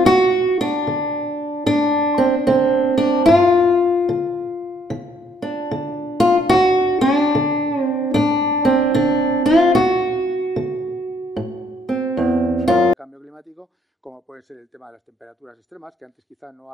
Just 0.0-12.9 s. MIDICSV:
0, 0, Header, 1, 2, 480
1, 0, Start_track
1, 0, Tempo, 808625
1, 31, Time_signature, 4, 2, 24, 8
1, 7678, End_track
2, 0, Start_track
2, 0, Title_t, "Steel-string acoustic guitar"
2, 0, Program_c, 0, 25
2, 30, Note_on_c, 0, 38, 73
2, 37, Note_on_c, 0, 66, 116
2, 337, Note_off_c, 0, 66, 0
2, 360, Note_on_c, 0, 62, 85
2, 474, Note_off_c, 0, 38, 0
2, 518, Note_on_c, 0, 50, 56
2, 958, Note_off_c, 0, 50, 0
2, 980, Note_off_c, 0, 62, 0
2, 987, Note_on_c, 0, 45, 66
2, 989, Note_on_c, 0, 62, 92
2, 1293, Note_on_c, 0, 60, 74
2, 1388, Note_off_c, 0, 60, 0
2, 1432, Note_off_c, 0, 45, 0
2, 1465, Note_on_c, 0, 60, 83
2, 1473, Note_on_c, 0, 50, 66
2, 1759, Note_off_c, 0, 62, 0
2, 1766, Note_on_c, 0, 62, 80
2, 1915, Note_off_c, 0, 50, 0
2, 1931, Note_off_c, 0, 62, 0
2, 1933, Note_on_c, 0, 65, 108
2, 1946, Note_off_c, 0, 60, 0
2, 1950, Note_on_c, 0, 43, 88
2, 2393, Note_off_c, 0, 43, 0
2, 2426, Note_on_c, 0, 50, 67
2, 2871, Note_off_c, 0, 50, 0
2, 2910, Note_on_c, 0, 50, 67
2, 3220, Note_on_c, 0, 62, 54
2, 3353, Note_off_c, 0, 50, 0
2, 3392, Note_on_c, 0, 50, 66
2, 3673, Note_off_c, 0, 65, 0
2, 3680, Note_on_c, 0, 65, 109
2, 3775, Note_off_c, 0, 65, 0
2, 3834, Note_off_c, 0, 50, 0
2, 3855, Note_on_c, 0, 66, 120
2, 3879, Note_on_c, 0, 38, 90
2, 4160, Note_off_c, 0, 66, 0
2, 4163, Note_off_c, 0, 62, 0
2, 4163, Note_on_c, 0, 62, 95
2, 4318, Note_off_c, 0, 38, 0
2, 4362, Note_on_c, 0, 50, 66
2, 4644, Note_off_c, 0, 62, 0
2, 4644, Note_on_c, 0, 60, 95
2, 4799, Note_off_c, 0, 50, 0
2, 4823, Note_off_c, 0, 60, 0
2, 4833, Note_on_c, 0, 62, 89
2, 4842, Note_on_c, 0, 45, 70
2, 5134, Note_on_c, 0, 60, 80
2, 5279, Note_off_c, 0, 45, 0
2, 5302, Note_off_c, 0, 62, 0
2, 5309, Note_on_c, 0, 62, 83
2, 5314, Note_on_c, 0, 50, 64
2, 5611, Note_off_c, 0, 62, 0
2, 5613, Note_on_c, 0, 65, 90
2, 5755, Note_off_c, 0, 50, 0
2, 5785, Note_off_c, 0, 65, 0
2, 5787, Note_on_c, 0, 66, 100
2, 5789, Note_off_c, 0, 60, 0
2, 5797, Note_on_c, 0, 38, 82
2, 6237, Note_off_c, 0, 38, 0
2, 6270, Note_on_c, 0, 50, 62
2, 6714, Note_off_c, 0, 50, 0
2, 6746, Note_on_c, 0, 45, 61
2, 7056, Note_on_c, 0, 60, 46
2, 7192, Note_off_c, 0, 45, 0
2, 7226, Note_on_c, 0, 40, 62
2, 7522, Note_off_c, 0, 66, 0
2, 7525, Note_on_c, 0, 65, 102
2, 7529, Note_off_c, 0, 40, 0
2, 7531, Note_on_c, 0, 42, 62
2, 7678, Note_off_c, 0, 42, 0
2, 7678, Note_off_c, 0, 60, 0
2, 7678, Note_off_c, 0, 65, 0
2, 7678, End_track
0, 0, End_of_file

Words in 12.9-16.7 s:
cambio climático, como puede ser el tema de las temperaturas extremas, que antes quizá no